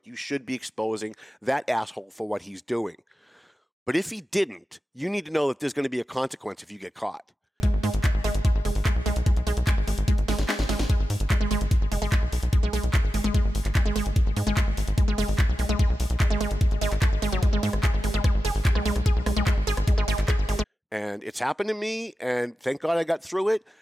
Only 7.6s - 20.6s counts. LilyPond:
<<
  \new Staff \with { instrumentName = "Synth arpeggio sound" } { \clef bass \time 4/4 \key gis \minor \tempo 4 = 147 gis16 r16 gis16 r16 gis16 r16 gis16 r16 gis16 r16 gis16 r16 gis16 r16 gis16 r16 | gis16 r16 gis16 r16 gis16 r16 gis16 r16 gis16 r16 gis16 r16 gis16 r16 gis16 r16 | gis16 r8. gis16 gis16 gis16 r8. gis16 gis16 gis16 r8. | gis16 gis16 gis16 r8. gis16 gis16 gis16 r8. gis16 gis16 gis16 r16 |
r8 gis16 gis16 gis16 r8. gis16 gis16 gis16 r8. gis16 gis16 | gis16 r8. gis16 gis16 gis16 r8. gis16 r16 a16 r16 gis16 fis16 | gis16 gis16 gis16 r16 gis'16 r16 gis16 gis16 gis16 r16 gis'16 r16 gis16 gis16 gis16 r16 | gis'16 r16 gis16 gis16 gis16 r16 gis'16 r16 gis16 gis16 gis16 r16 gis'16 r16 gis16 gis16 | }
  \new Staff \with { instrumentName = "Analog synth bass" } { \clef bass \time 4/4 \key gis \minor r16 gis,,16 gis,16 gis,,16 r16 gis,,16 gis,,16 gis,,16 r16 gis,,16 fis,,16 gis,,16 r16 b,,16 b,,16 b,,16 | r16 b,,16 b,,16 b,,16 r16 gis,,16 gis,,16 gis,,16 r16 gis,,16 gis,,16 gis,,16 r16 gis,,16 gis,,16 gis,,16 | r16 gis,,16 gis,16 gis,,16 r16 gis,,16 gis,,16 gis,,16 r16 gis,,16 fis,,16 gis,,16 r16 b,,16 b,,16 b,,16 | r16 b,,16 b,,16 b,,16 r16 gis,,16 gis,,16 gis,,16 r16 gis,,16 gis,,16 gis,,16 r16 gis,,16 gis,,16 gis,,16 |
r16 gis,,16 gis,16 gis,,16 r16 gis,,16 gis,,16 gis,,16 r16 gis,,16 fis,,16 gis,,16 r16 b,,16 b,,16 b,,16 | r16 b,,16 b,,16 b,,16 r16 gis,,16 gis,,16 gis,,16 r16 gis,,16 gis,,16 gis,,16 r16 gis,,16 gis,,16 gis,,16 | r16 gis,,16 gis,16 gis,,16 r16 gis,,16 gis,,16 gis,,16 r16 gis,,16 fis,,16 gis,,16 r16 b,,16 b,,16 b,,16 | r16 b,,16 b,,16 b,,16 r16 gis,,16 gis,,16 gis,,16 r16 gis,,16 gis,,16 gis,,16 r16 gis,,16 gis,,16 gis,,16 | }
  \new DrumStaff \with { instrumentName = "Drums" } \drummode { \time 4/4 <hh bd>8 hho16 hh16 <hc hh bd>8 hho16 hh16 <hh bd>8 hho16 hho16 <hc hh bd>8 hho16 hh16 | <hh bd>16 hh16 hho16 hh16 <hc hh bd>8 hho16 hh16 <hh bd>16 hh16 <hho sn>16 <hh sn>16 <hc hho sn>16 <hh sn>16 <hho sn>16 <hh sn>16 | <hh bd>8 hho16 hh16 <hc hh bd>8 hho16 hh16 <hh bd>8 hho16 hho16 <hc hh bd>8 hho16 hh16 | <hh bd>8 hho16 hh16 <hc hh bd>8 hho16 hh16 <hh bd>8 hho16 <hc hh>16 <hc hh bd>8 hho16 hh16 |
<hh bd>8 hho16 hh16 <hc hh bd>8 hho16 hh16 <hh bd>8 hho16 hho16 <hc hh bd>8 hho16 hh16 | <hh bd>8 hho16 hh16 <hc hh bd>8 hho16 hh16 <hh bd>16 hh16 hho16 <hc hh>16 <hc hh bd>8 hho16 hh16 | <hh bd ss>8 hho16 <hh ss>16 <hc hh bd>16 ss16 hho16 hh16 <hh bd ss>8 <hho ss>16 hho16 <hc hh bd>16 ss16 hho16 <hh ss>16 | <hh bd>8 <hho ss>16 hh16 <hc hh bd ss>8 hho16 <hh ss>16 <hh bd>16 ss16 hho16 <hc hh>16 <hc hh bd ss>8 <hho ss>16 hh16 | }
>>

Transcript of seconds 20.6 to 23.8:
And it's happened to me, and thank God I got through it.